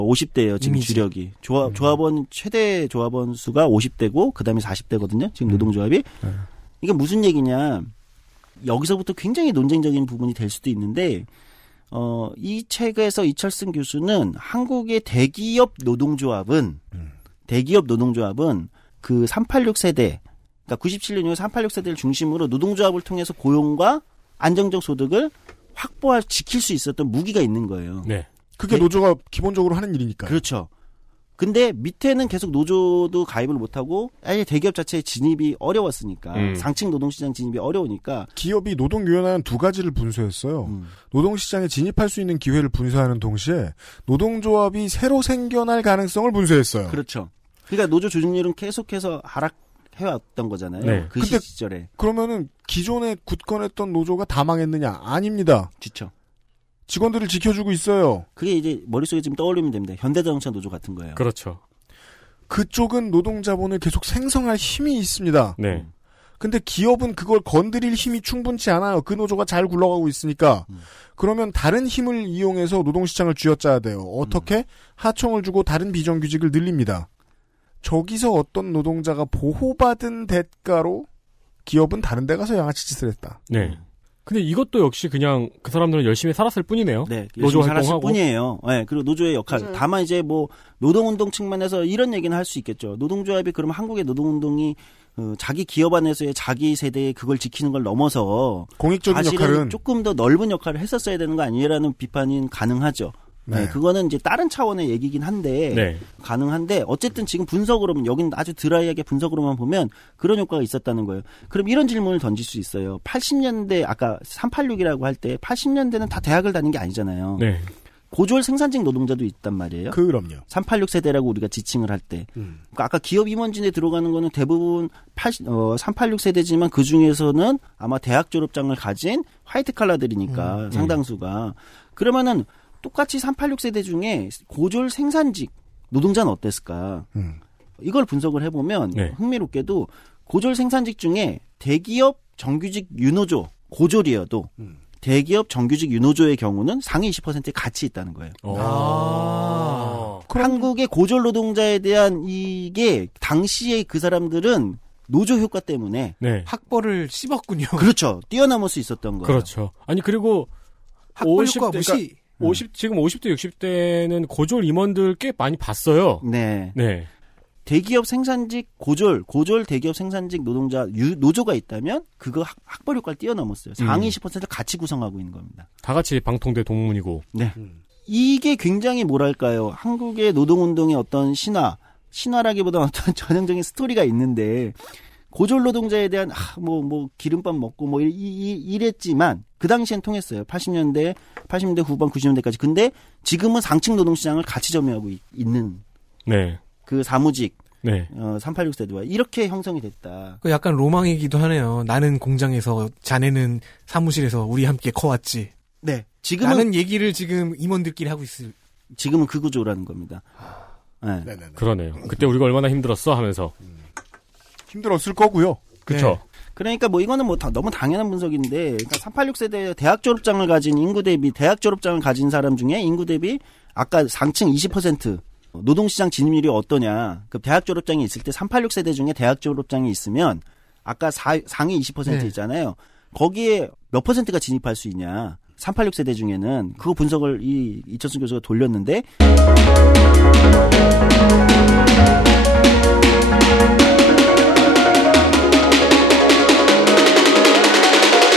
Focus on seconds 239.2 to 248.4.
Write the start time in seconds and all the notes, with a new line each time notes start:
Already playing: D#5 F5
239.20 C#2 C#4 G#4 B4
239.37 D#5, closed hi-hat
239.46 C#2 G#3 C#4 D#4 F4 G#4 B4 D#5 F5
239.57 snare, closed hi-hat
239.66 C#2 C#4 G#4 B4 C#5 D#5 G#5
239.75 C#2 G#3 C#4 D#4 F4 G#4 B4 D#5 G#5, closed hi-hat
239.94 C#2 G#3 C#4 D#4 F4 G#4 B4 D#5 A#5, snare, closed hi-hat
240.05 C#2 C#4 G#4 B4 D#5 F5
240.13 G#3 C#4 D#4 F4 B4, closed hi-hat
240.24 C#2 C#4 G#4 B4 D#5 F5
240.34 snare, closed hi-hat
240.42 C#2 G#3 C#4 D#4 F4 G#4 B4 D#5 F5
240.52 G#1 G#3 G#4 A#4 B4 C#5 F#5, closed hi-hat
240.71 G#1 G#3 B3 C#4 F#4 G#4 A#4 B4 C#5 D#5 F#5, snare, closed hi-hat
240.91 closed hi-hat
241.00 G#1 G#3 B3 C#4 F#4 G#4 A#4 B4 C#5 F#5
241.10 D#5, snare, closed hi-hat
241.20 G#1 G#3 G#4 A#4 B4 C#5 G#5
241.28 G#1 G#3 B3 C#4 F#4 G#4 A#4 B4 C#5 G#5, closed hi-hat
241.40 F#5
241.48 G#1 G#3 B3 C#4 F#4 G#4 A#4 B4 C#5 A#5, snare, closed hi-hat
241.59 G#1 G#3 G#4 A#4 B4 C#5 F#5
241.67 G#3 B3 C#4 F#4 A#4 F#5, closed hi-hat
241.78 G#1 G#3 G#4 A#4 B4 C#5 F#5
241.87 snare, closed hi-hat
241.96 G#2 G#3 B3 C#4 F#4 G#4 A#4 B4 C#5 F5 F#5
242.06 G#1 G#3 G#4 A#4 B4 C#5 F#5, closed hi-hat
242.25 A#1 G#3 A#3 C#4 F4 A#4 C#5 F5 G#5, snare, closed hi-hat
242.45 C#5, closed hi-hat
242.54 A#1 G#3 A#3 C#4 F4 A#4 C#5 F5 G#5
242.64 snare, closed hi-hat
242.74 A#1 A#3 A#4 C#5 F5 A#5
242.82 A#1 G#3 A#3 C#4 F4 A#4 C#5 F5 A#5, closed hi-hat
243.02 A#1 G#3 A#3 C#4 F4 A#4 C#5 F5 C#6, snare, closed hi-hat
243.12 A#1 A#3 A#4 C#5 F5 G#5
243.22 closed hi-hat
243.31 A#1 G#3 A#3 C#4 F4 A#4 C#5 F5 G#5
243.41 snare, closed hi-hat
243.51 A#1 A#3 A#4 C#5 F5 G#5
243.59 A#1 G#3 A#3 C#4 F4 A#4 C#5 F5 G#5, closed hi-hat
243.79 D#1 C#4 D#4 A#4 C#5 F5 F#5, snare, closed hi-hat, riser
243.89 D#4
243.98 F4, snare, closed hi-hat
244.09 D#1 C#4 D#4 A#4 C#5 F5 F#5
244.18 D#4 C#5, snare, closed hi-hat
244.28 D#1 D#4 F4 A#4 C#5 F5 F#5
244.37 D#1 C#4 D#4 A#4 C#5 F5 F#5, snare, closed hi-hat
244.47 D#4 F5
244.56 D#1 D#4 F4 A#4 C#5 F5 F#5, snare, closed hi-hat
244.66 D#1 C#4 D#4 A#4 C#5 F5 F#5
244.75 D#4 F5, snare, closed hi-hat
244.85 D#1 D#4 F4 A#4 C#5 F5 F#5
244.95 C#4, snare, closed hi-hat
245.05 D#1 D#4 A#4 C#5 D#5 F5 F#5
245.14 D#2 D#4 F4 A#4 C#5 F5 F#5, snare, closed hi-hat
245.24 C#4
245.33 C#2 C#4 D#4 G#4 B4 D#5 F5, snare, closed hi-hat
245.43 F4
245.52 C#4 D#5, snare, closed hi-hat
245.62 C#2 C#4 D#4 G#4 B4 D#5 F5
245.72 F4, snare, closed hi-hat
245.82 C#2 C#4 G#4 B4 C#5 D#5 G#5
245.91 C#2 C#4 D#4 G#4 B4 D#5 G#5, snare, closed hi-hat
246.01 F4
246.10 C#2 C#4 G#4 B4 D#5 A#5, snare, closed hi-hat
246.20 C#2 C#4 D#4 G#4 B4 D#5 F5
246.29 F4, snare, closed hi-hat
246.39 C#2 C#4 G#4 B4 D#5 F5
246.49 D#4, snare, closed hi-hat
246.59 C#2 C#4 F4 G#4 B4 D#5 F5
246.68 G#1 G#3 C#4 G#4 A#4 B4 C#5 F#5, snare, closed hi-hat
246.78 D#4
246.87 G#1 G#3 F#4 G#4 A#4 B4 C#5 D#5 F#5, snare, closed hi-hat
246.97 C#4, snare
247.06 D#4, snare, closed hi-hat
247.16 G#1 G#3 F#4 G#4 A#4 B4 C#5 F#5, snare
247.26 C#4 D#5, snare, closed hi-hat
247.35 G#1 G#3 D#4 G#4 A#4 B4 C#5 G#5, snare
247.45 G#1 G#3 F#4 G#4 A#4 B4 C#5 G#5, snare, closed hi-hat
247.55 C#4 F#5, snare
247.64 G#1 G#3 D#4 G#4 A#4 B4 C#5 A#5, snare, closed hi-hat
247.74 G#1 G#3 F#4 G#4 A#4 B4 C#5 F#5, snare
247.83 C#4 F#5, snare, closed hi-hat
247.93 G#1 G#3 D#4 G#4 A#4 B4 C#5 F#5, snare
248.02 F#4, snare, closed hi-hat
248.12 G#1 G#3 C#4 G#4 A#4 B4 C#5 F5 F#5, snare
248.22 G#1 G#3 D#4 G#4 A#4 B4 C#5 F#5, snare, closed hi-hat
248.32 F#4, snare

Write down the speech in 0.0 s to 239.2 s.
50대예요. 지금 이미지. 주력이. 조합 조합원 최대 조합원 수가 50대고 그다음에 40대거든요. 지금 노동조합이. 이게 무슨 얘기냐? 여기서부터 굉장히 논쟁적인 부분이 될 수도 있는데 어, 이 책에서 이철승 교수는 한국의 대기업 노동조합은 대기업 노동조합은 그 386 세대 그러니까 97년 이후 386 세대를 중심으로 노동조합을 통해서 고용과 안정적 소득을 확보할 지킬 수 있었던 무기가 있는 거예요. 네. 그게 네. 노조가 기본적으로 하는 일이니까요. 그렇죠. 근데 밑에는 계속 노조도 가입을 못하고 아예 대기업 자체의 진입이 어려웠으니까 음. 상층 노동시장 진입이 어려우니까 기업이 노동유연화는 두 가지를 분수했어요. 음. 노동시장에 진입할 수 있는 기회를 분수하는 동시에 노동조합이 새로 생겨날 가능성을 분수했어요. 그렇죠. 그러니까 노조 조직률은 계속해서 하락해왔던 거잖아요. 네. 그 시절에. 그러면은 기존에 굳건했던 노조가 다 망했느냐? 아닙니다. 그렇죠. 직원들을 지켜주고 있어요. 그게 이제 머릿속에 지금 떠올리면 됩니다. 현대자동차 노조 같은 거예요. 그렇죠. 그쪽은 노동자본을 계속 생성할 힘이 있습니다. 네. 근데 기업은 그걸 건드릴 힘이 충분치 않아요. 그 노조가 잘 굴러가고 있으니까. 그러면 다른 힘을 이용해서 노동시장을 쥐어짜야 돼요. 어떻게? 하청을 주고 다른 비정규직을 늘립니다. 저기서 어떤 노동자가 보호받은 대가로 기업은 다른 데 가서 양아치 짓을 했다. 네. 근데 이것도 역시 그냥 그 사람들은 열심히 살았을 뿐이네요. 네, 노조 활동하고. 뿐이에요. 네, 그리고 노조의 역할. 다만 이제 뭐 노동운동 측면에서 이런 얘기는 할 수 있겠죠. 노동조합이 그러면 한국의 노동운동이 어, 자기 기업 안에서의 자기 세대의 그걸 지키는 걸 넘어서 공익적인 역할은 조금 더 넓은 역할을 했었어야 되는 거 아니냐라는 비판이 가능하죠. 네. 네. 그거는 이제 다른 차원의 얘기긴 한데 네. 가능한데 어쨌든 지금 분석으로는 여기는 아주 드라이하게 분석으로만 보면 그런 효과가 있었다는 거예요. 그럼 이런 질문을 던질 수 있어요. 80년대 아까 386이라고 할 때 80년대는 다 대학을 다닌 게 아니잖아요. 네. 고졸 생산직 노동자도 있단 말이에요. 그럼요. 386 세대라고 우리가 지칭을 할 때. 음. 그러니까 아까 기업 임원진에 들어가는 거는 대부분 80, 어, 386 세대지만 그 중에서는 아마 대학 졸업장을 가진 화이트 칼라들이니까 음, 음. 상당수가. 그러면은 똑같이 386 세대 중에 고졸 생산직 노동자는 어땠을까? 음. 이걸 분석을 해보면 네. 흥미롭게도 고졸 생산직 중에 대기업 정규직 유노조 고졸이어도 음. 대기업 정규직 유노조의 경우는 상위 20%에 같이 있다는 거예요. 아. 한국의 고졸 노동자에 대한 이게 당시에 그 사람들은 노조 효과 때문에 네. 학벌을 씹었군요. 그렇죠 뛰어넘을 수 있었던 거예요. 그렇죠. 아니 그리고 학벌 50 효과 그러니까 무시. 50 지금 50대 60대는 고졸 임원들 꽤 많이 봤어요. 네. 네. 대기업 생산직 고졸 고졸 대기업 생산직 노동자 유, 노조가 있다면 그거 학, 학벌 효과를 뛰어넘었어요. 상위 음. 10%를 같이 구성하고 있는 겁니다. 다 같이 방통대 동문이고. 네. 이게 굉장히 뭐랄까요. 한국의 노동운동의 어떤 신화, 신화라기보다는 어떤 전형적인 스토리가 있는데, 고졸 노동자에 대한, 아, 뭐, 뭐, 기름밥 먹고 뭐, 이, 이, 이랬지만, 그 당시엔 통했어요. 80년대, 80년대 후반, 90년대까지. 근데 지금은 상층 노동시장을 같이 점유하고 있, 는 네. 그 사무직, 네. 어, 386 세대와 이렇게 형성이 됐다. 그 약간 로망이기도 하네요. 나는 공장에서 자네는 사무실에서 우리 함께 커왔지. 네. 지금은, 라는 얘기를 지금 임원들끼리 하고 있을. 지금은 그 구조라는 겁니다. 네. 네네네. 그러네요. 그때 우리가 얼마나 힘들었어 하면서. 힘들었을 거고요. 그쵸. 그러니까 뭐 이거는 뭐 다- 너무 당연한 분석인데 그러니까 386 세대 대학 졸업장을 가진 인구 대비 대학 졸업장을 가진 사람 중에 인구 대비 아까 상층 20% 노동시장 진입률이 어떠냐 그 대학 졸업장이 있을 때 386 세대 중에 대학 졸업장이 있으면 아까 사- 상위 20% 네. 있잖아요 거기에 몇 퍼센트가 진입할 수 있냐 386 세대 중에는 그거 분석을 이 이천수 교수가 돌렸는데